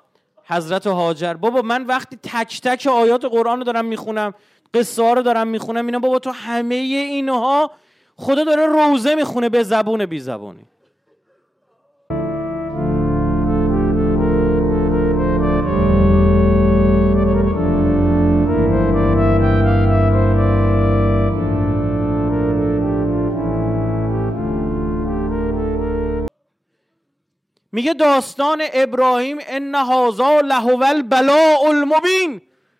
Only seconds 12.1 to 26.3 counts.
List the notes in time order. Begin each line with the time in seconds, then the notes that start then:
Already playing: E4
12.71 D1 D2 D3 F3 A3 F4
13.45 A4
13.69 G4
13.94 A4
14.17 A#4
14.67 A4
14.91 A#4
15.16 C5
15.40 D5
15.63 E1 E2 G3 A3 C#5
17.15 D5
17.25 C#5
17.33 A#4
17.43 C#5
17.52 F1 F2 F3 A3 D4 A4
18.46 G1 G2 E3 A#3 E4 A#4
18.70 C5
18.94 D5
19.17 E5
19.41 G5
19.64 F5
19.88 E5
20.12 C5
20.36 D5
21.31 A1 A2 F3 A3 D4 A4
22.30 A#4
22.55 A4
22.81 G4
23.07 F4
23.32 A1 A2 E3 A3 C#4 E4
24.07 G4
24.31 D1 D2 D3 A3 F4
25.05 G4
25.29 A#4
25.54 A4
25.78 A#4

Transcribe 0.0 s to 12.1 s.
حضرت هاجر بابا من وقتی تک تک آیات قرآن رو دارم می‌خونم قصه ها رو دارم می‌خونم اینا بابا تو همه اینها خدا داره روزه می‌خونه به زبون بی زبونی.